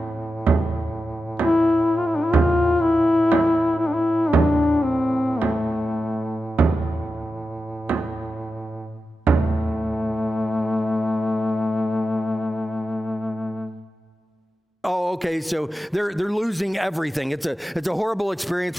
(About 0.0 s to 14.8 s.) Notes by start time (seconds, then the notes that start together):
Already playing: A2
0.47 frame drum
1.39 E4, frame drum
1.98 F4
2.06 E4
2.16 D4
2.24 E4
2.32 F4, frame drum
2.81 E4
3.32 frame drum
3.78 E4
3.87 D4
3.94 E4
4.29 D4
4.33 frame drum
4.83 C4
5.38 A3, frame drum
6.59 frame drum
7.89 frame drum
9.27 A2 A3, frame drum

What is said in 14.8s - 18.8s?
Oh, okay, so they're, they're losing everything. It's a, it's a horrible experience.